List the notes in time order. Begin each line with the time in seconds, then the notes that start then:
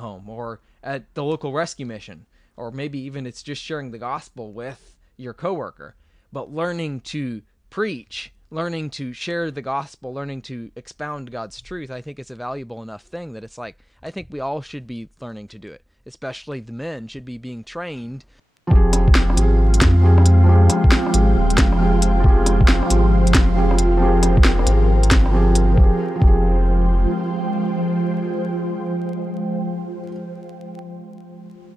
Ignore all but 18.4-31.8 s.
18.67 F1 F3 C4 F5
18.71 F3 F4 G4, kick
18.75 G#4
18.91 G#3 F4, cross-stick, closed hi-hat
18.96 C5
19.08 kick
19.15 snare
19.23 G5
19.30 F3, cross-stick
19.36 G#1 C4 G4, closed hi-hat
19.41 G#4
19.74 closed hi-hat
19.81 F2, kick, snare, closed hi-hat
20.01 F3 C4 G4
20.05 G#4
20.18 cross-stick
20.26 closed hi-hat
20.43 F3 C4
20.49 G4 G#4
20.70 cross-stick, closed hi-hat
20.84 kick
20.92 snare
21.06 F3, cross-stick
21.13 G#1 C4 G4, closed hi-hat
21.18 G#4
21.36 D#1
21.50 closed hi-hat
21.58 F1, kick, snare, closed hi-hat
21.72 cross-stick
21.78 F3 C4 G4 G#4
22.02 closed hi-hat
22.20 F3 C4
22.24 G4, kick
22.28 G#4
22.46 cross-stick, closed hi-hat
22.61 kick
22.68 snare
22.83 F3, cross-stick
22.89 G#1 C4 G4 A#4, closed hi-hat
22.94 G#4
23.12 G1
23.27 closed hi-hat
23.34 F1, kick, snare, closed hi-hat
23.55 F3 C4 G4 G#4
23.71 cross-stick
23.78 closed hi-hat
23.97 F3 C4
24.02 G4 G#4
24.23 cross-stick, closed hi-hat
24.37 kick
24.45 snare
24.59 cross-stick
24.63 G#1 F3 C4, closed hi-hat
24.69 G4 G#4
25.03 closed hi-hat
25.11 G1, kick, snare, closed hi-hat
25.26 cross-stick
25.31 F3 C4 G4
25.36 G#4
25.55 closed hi-hat
25.71 F3 C4
25.77 F1 F3 G4, kick
25.84 F4 G#4
25.94 G#3
25.98 C5
26.05 G5
26.15 F3
26.19 F1 C4 G4, kick
26.27 G#4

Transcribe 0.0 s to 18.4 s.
home or at the local rescue mission, or maybe even it's just sharing the gospel with your coworker. But learning to preach, learning to share the gospel, learning to expound God's truth, I think it's a valuable enough thing that it's like I think we all should be learning to do it. Especially the men should be being trained